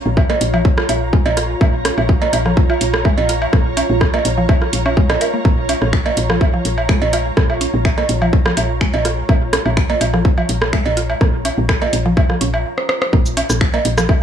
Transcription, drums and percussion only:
0.17 kick loud
0.17 low woodblock soft
0.30 cross-stick soft
0.30 cowbell medium
0.41 closed hi-hat medium
0.54 low woodblock soft
0.65 kick loud
0.78 cross-stick medium
0.89 closed hi-hat medium
0.89 low woodblock soft
1.13 kick loud
1.26 cowbell medium
1.26 low woodblock soft
1.37 cross-stick soft
1.37 closed hi-hat loud
1.61 kick loud
1.61 low woodblock soft
1.85 cross-stick medium
1.85 closed hi-hat loud
1.98 low woodblock soft
2.09 kick loud
2.22 cowbell medium
2.33 closed hi-hat medium
2.33 low woodblock soft
2.46 cross-stick soft
2.57 kick loud
2.70 low woodblock soft
2.81 closed hi-hat medium
2.94 cross-stick medium
3.05 kick loud
3.05 low woodblock soft
3.18 cowbell medium
3.29 closed hi-hat loud
3.42 low woodblock soft
3.53 kick loud
3.53 cross-stick soft
3.77 closed hi-hat medium
3.77 low woodblock soft
4.01 kick loud
4.01 cross-stick medium
4.14 cowbell medium
4.14 low woodblock soft
4.25 closed hi-hat loud
4.49 kick loud
4.49 low woodblock soft
4.62 cross-stick soft
4.73 closed hi-hat medium
4.86 low woodblock soft
4.97 kick loud
5.10 cross-stick medium
5.10 cowbell medium
5.21 closed hi-hat medium
5.21 low woodblock soft
5.45 kick loud
5.69 closed hi-hat medium
5.69 low woodblock soft
5.82 cross-stick soft
5.93 finger snap medium
5.93 kick loud
6.06 cowbell medium
6.06 low woodblock soft
6.17 closed hi-hat medium
6.30 cross-stick medium
6.41 kick loud
6.41 low woodblock soft
6.65 closed hi-hat medium
6.78 low woodblock soft
6.89 finger snap medium
6.89 kick loud
6.89 cross-stick soft
7.02 cowbell medium
7.13 closed hi-hat medium
7.13 low woodblock soft
7.37 kick loud
7.37 cross-stick medium
7.50 low woodblock soft
7.61 closed hi-hat medium
7.85 finger snap medium
7.85 kick loud
7.85 low woodblock soft
7.98 cross-stick soft
7.98 cowbell medium
8.09 closed hi-hat medium
8.22 low woodblock soft
8.33 kick loud
8.46 cross-stick medium
8.57 closed hi-hat medium
8.57 low woodblock soft
8.81 finger snap medium
8.81 kick loud
8.94 cowbell medium
8.94 low woodblock soft
9.05 cross-stick soft
9.05 closed hi-hat medium
9.29 kick loud
9.29 low woodblock soft
9.53 cross-stick medium
9.53 closed hi-hat medium
9.66 low woodblock soft
9.77 finger snap medium
9.77 kick loud
9.90 cowbell medium
10.01 closed hi-hat medium
10.01 low woodblock soft
10.14 cross-stick soft
10.25 kick loud
10.38 low woodblock soft
10.49 closed hi-hat medium
10.62 cross-stick medium
10.73 finger snap medium
10.73 kick loud
10.73 low woodblock soft
10.86 cowbell medium
10.97 closed hi-hat medium
11.10 low woodblock soft
11.21 kick loud
11.21 cross-stick soft
11.45 closed hi-hat medium
11.45 low woodblock soft
11.69 finger snap loud
11.69 kick loud
11.69 cross-stick medium
11.82 cowbell medium
11.82 low woodblock soft
11.93 closed hi-hat medium
12.17 kick loud
12.17 low woodblock soft
12.30 cross-stick soft
12.41 closed hi-hat medium
12.54 low woodblock soft
12.78 cross-stick medium
12.89 cross-stick medium
13.02 cross-stick medium
13.13 kick loud
13.26 shaker soft
13.37 closed hi-hat medium
13.37 low woodblock soft
13.50 cross-stick soft
13.50 shaker medium
13.61 finger snap loud
13.61 kick loud
13.74 cowbell medium
13.74 low woodblock soft
13.85 closed hi-hat medium
13.98 cross-stick medium
13.98 shaker medium
14.09 kick loud
14.09 low woodblock soft

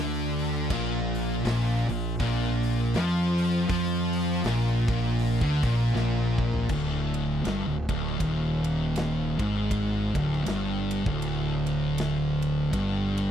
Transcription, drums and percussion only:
0.39 open hi-hat medium
0.70 kick loud
0.70 crash loud
1.15 open hi-hat medium
1.45 snare loud
1.45 open hi-hat medium
1.89 open hi-hat medium
2.20 kick loud
2.20 open hi-hat medium
2.63 open hi-hat medium
2.94 snare loud
2.94 open hi-hat medium
3.38 open hi-hat medium
3.69 kick loud
3.69 open hi-hat medium
4.13 open hi-hat medium
4.44 snare loud
4.44 open hi-hat medium
4.88 kick loud
4.88 open hi-hat medium
5.19 open hi-hat medium
5.41 kick loud
5.63 kick loud
5.63 open hi-hat medium
5.96 snare medium
6.38 kick medium
6.53 floor tom medium
6.69 kick loud
6.69 crash medium
7.14 ride medium
7.45 snare loud
7.45 ride medium
7.89 kick loud
7.89 ride medium
8.20 kick loud
8.20 ride medium
8.64 ride medium
8.96 snare loud
8.96 ride medium
9.39 kick loud
9.39 ride medium
9.71 kick loud
9.71 ride medium
10.15 kick loud
10.15 ride medium
10.33 snare soft
10.46 snare loud
10.46 ride loud
10.91 ride medium
11.06 kick loud
11.22 ride medium
11.67 ride medium
11.98 snare loud
11.98 ride medium
12.42 ride medium
12.73 kick medium
12.73 ride medium
13.17 ride medium

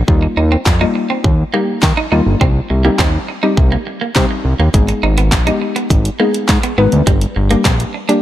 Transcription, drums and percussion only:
0.08 kick loud
0.66 kick loud
0.66 snare medium
0.66 clap loud
1.24 kick loud
1.83 kick loud
1.83 snare medium
1.83 clap loud
2.41 kick loud
2.99 kick loud
2.99 snare medium
2.99 clap loud
3.57 kick loud
4.16 kick loud
4.16 snare medium
4.16 clap loud
4.74 kick loud
4.74 closed hi-hat medium
4.88 closed hi-hat medium
5.18 closed hi-hat medium
5.32 kick loud
5.32 snare medium
5.32 clap loud
5.32 closed hi-hat medium
5.47 closed hi-hat medium
5.76 closed hi-hat medium
5.90 kick loud
5.90 closed hi-hat medium
6.05 closed hi-hat medium
6.34 closed hi-hat medium
6.49 kick loud
6.49 snare medium
6.49 clap loud
6.49 closed hi-hat medium
6.63 closed hi-hat medium
6.92 closed hi-hat medium
7.07 kick loud
7.07 closed hi-hat medium
7.21 closed hi-hat soft
7.51 closed hi-hat medium
7.65 kick loud
7.65 snare medium
7.65 clap loud
7.65 closed hi-hat medium
7.80 closed hi-hat medium
8.09 closed hi-hat medium

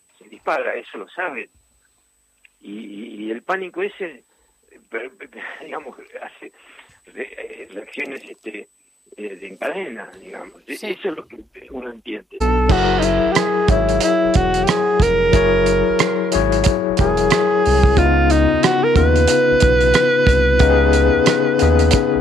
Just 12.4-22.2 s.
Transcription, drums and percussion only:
12.69 kick loud
12.69 crash medium
13.02 closed hi-hat soft
13.35 cross-stick loud
13.35 closed hi-hat medium
13.68 kick medium
13.68 closed hi-hat medium
13.89 closed hi-hat soft
14.00 closed hi-hat medium
14.34 kick medium
14.34 closed hi-hat medium
14.54 closed hi-hat soft
14.67 cross-stick loud
14.67 closed hi-hat medium
15.00 kick medium
15.00 closed hi-hat medium
15.33 kick loud
15.33 closed hi-hat medium
15.66 closed hi-hat soft
15.99 cross-stick loud
15.99 closed hi-hat medium
16.32 closed hi-hat medium
16.52 closed hi-hat soft
16.64 kick medium
16.64 closed hi-hat medium
16.97 kick medium
16.97 closed hi-hat medium
17.17 closed hi-hat soft
17.30 cross-stick loud
17.30 closed hi-hat medium
17.65 open hi-hat soft
17.83 kick medium
17.97 kick loud
17.97 closed hi-hat medium
18.30 closed hi-hat medium
18.63 cross-stick loud
18.63 closed hi-hat medium
18.96 kick medium
18.96 closed hi-hat medium
19.16 closed hi-hat soft
19.28 closed hi-hat medium
19.60 kick medium
19.60 closed hi-hat medium
19.81 closed hi-hat soft
19.94 cross-stick loud
19.94 closed hi-hat medium
20.27 kick loud
20.27 closed hi-hat medium
20.59 kick loud
20.59 closed hi-hat medium
20.93 closed hi-hat medium
21.26 cross-stick loud
21.26 closed hi-hat medium
21.59 closed hi-hat medium
21.79 closed hi-hat soft
21.91 kick medium
21.91 closed hi-hat medium

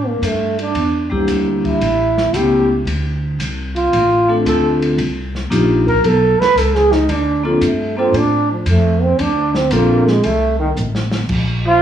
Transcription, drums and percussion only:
0.23 hi-hat pedal soft
0.23 ride medium
0.59 ride soft
0.75 ride medium
1.12 kick soft
1.28 hi-hat pedal medium
1.28 ride medium
1.65 kick soft
1.65 ride soft
1.81 ride medium
2.17 snare soft
2.34 hi-hat pedal medium
2.34 ride medium
2.87 ride medium
3.40 hi-hat pedal medium
3.40 ride medium
3.76 ride soft
3.93 ride medium
4.46 hi-hat pedal medium
4.46 ride medium
4.82 ride soft
4.98 ride medium
5.35 snare soft
5.52 hi-hat pedal medium
5.52 ride medium
5.88 kick medium
5.88 ride soft
6.04 ride medium
6.42 snare medium
6.42 ride soft
6.58 hi-hat pedal medium
6.58 ride medium
6.75 snare soft
6.92 snare soft
7.09 ride medium
7.62 hi-hat pedal medium
7.62 ride medium
8.14 ride medium
8.66 hi-hat pedal medium
8.66 ride medium
9.19 ride medium
9.55 snare medium
9.71 hi-hat pedal medium
9.71 ride medium
10.07 snare soft
10.23 ride medium
10.77 hi-hat pedal medium
10.95 snare medium
11.12 snare medium
11.29 kick medium
11.29 crash medium

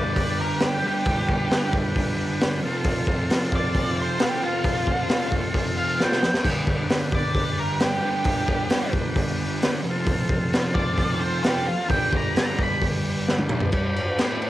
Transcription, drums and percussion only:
0.16 kick medium
0.16 open hi-hat medium
0.60 snare loud
0.60 open hi-hat medium
1.05 kick loud
1.05 open hi-hat medium
1.29 kick medium
1.51 snare loud
1.51 open hi-hat medium
1.73 kick loud
1.96 kick medium
1.96 open hi-hat medium
2.41 snare loud
2.41 open hi-hat medium
2.84 kick loud
2.84 open hi-hat medium
3.07 kick loud
3.30 snare loud
3.30 open hi-hat medium
3.52 kick loud
3.75 kick medium
3.75 open hi-hat medium
4.19 snare loud
4.19 open hi-hat medium
4.64 kick loud
4.64 open hi-hat medium
4.87 kick medium
5.09 snare loud
5.09 open hi-hat medium
5.32 kick loud
5.54 kick medium
5.54 open hi-hat medium
6.00 snare medium
6.12 snare medium
6.23 snare loud
6.34 snare loud
6.45 kick loud
6.45 open hi-hat medium
6.45 crash loud
6.67 kick medium
6.90 snare loud
6.90 open hi-hat medium
7.12 kick loud
7.35 kick medium
7.35 open hi-hat medium
7.80 snare loud
7.80 open hi-hat medium
8.24 kick loud
8.24 open hi-hat medium
8.48 kick loud
8.70 snare loud
8.70 open hi-hat medium
8.93 kick loud
9.16 kick medium
9.16 open hi-hat medium
9.62 snare loud
9.62 open hi-hat medium
10.07 kick loud
10.07 open hi-hat medium
10.29 kick loud
10.53 snare loud
10.53 open hi-hat medium
10.75 kick loud
10.98 kick medium
10.98 open hi-hat medium
11.44 snare loud
11.44 open hi-hat medium
11.90 kick loud
11.90 open hi-hat medium
12.13 kick medium
12.36 snare loud
12.36 open hi-hat medium
12.59 kick loud
12.82 kick medium
12.82 open hi-hat medium
13.29 snare medium
13.39 high tom medium
13.49 mid tom medium
13.60 floor tom loud
13.72 kick loud
13.72 crash medium
13.96 crash medium
14.18 snare loud
14.18 crash medium
14.42 crash medium

